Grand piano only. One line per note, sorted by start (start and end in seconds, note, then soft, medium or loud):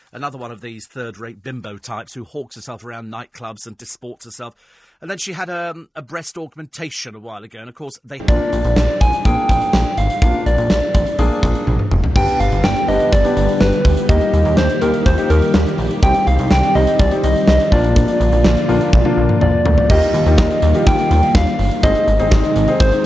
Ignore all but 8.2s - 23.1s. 8.28 8.88 A#3 medium
8.28 8.88 D4 medium
8.28 8.88 F4 medium
9.25 9.84 A#3 medium
9.25 9.84 D4 medium
9.25 9.84 G#4 medium
10.22 10.81 A#3 medium
10.22 10.81 D4 medium
10.22 10.81 F4 medium
11.19 11.78 A#3 medium
11.19 11.78 D4 medium
11.19 11.78 G#4 medium
12.16 12.60 B3 medium
12.16 12.60 D4 medium
12.16 12.60 G4 medium
12.88 13.10 B3 medium
12.88 13.10 D4 medium
12.88 13.10 G4 medium
13.24 13.76 B3 medium
13.24 13.76 D4 medium
13.24 13.76 G4 medium
14.09 14.53 A#3 medium
14.09 14.53 D#4 medium
14.09 14.53 G4 medium
14.82 15.04 A#3 medium
14.82 15.04 D#4 medium
14.82 15.04 G4 medium
15.18 15.70 A#3 medium
15.18 15.70 D#4 medium
15.18 15.70 G4 medium
16.03 16.47 C4 medium
16.03 16.47 D#4 medium
16.03 16.47 G4 medium
16.75 16.97 C4 medium
16.75 16.97 D#4 medium
16.75 16.97 G4 medium
17.11 17.63 C4 medium
17.11 17.63 D#4 medium
17.11 17.63 G4 medium
17.72 18.49 A#3 medium
17.72 18.49 D4 medium
17.72 18.49 F4 medium
18.69 18.91 A#3 medium
18.69 18.91 D4 medium
18.69 18.91 F4 loud
19.05 19.57 A#3 medium
19.05 19.57 D4 medium
19.05 19.57 F4 loud
19.90 20.12 A#3 medium
19.90 20.12 D#4 medium
19.90 20.12 F4 medium
19.90 20.12 G4 medium
20.26 20.56 A#3 medium
20.26 20.56 D#4 medium
20.26 20.56 F4 medium
20.26 20.56 G4 medium
20.75 21.34 A#3 medium
20.75 21.34 D#4 medium
20.75 21.34 F4 medium
20.75 21.34 G4 medium
21.83 22.05 C4 medium
21.83 22.05 D#4 medium
21.83 22.05 G#4 medium
21.83 22.05 C5 medium
22.19 22.49 C4 medium
22.19 22.49 D#4 medium
22.19 22.49 G#4 medium
22.19 22.49 C5 medium
22.68 23.05 C4 medium
22.68 23.05 D#4 medium
22.68 23.05 G#4 medium
22.68 23.05 C5 medium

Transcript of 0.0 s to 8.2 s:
another one of these third-rate bimbo types who hawks herself around nightclubs and disports herself. And then she had um, a breast augmentation a while ago, and of course they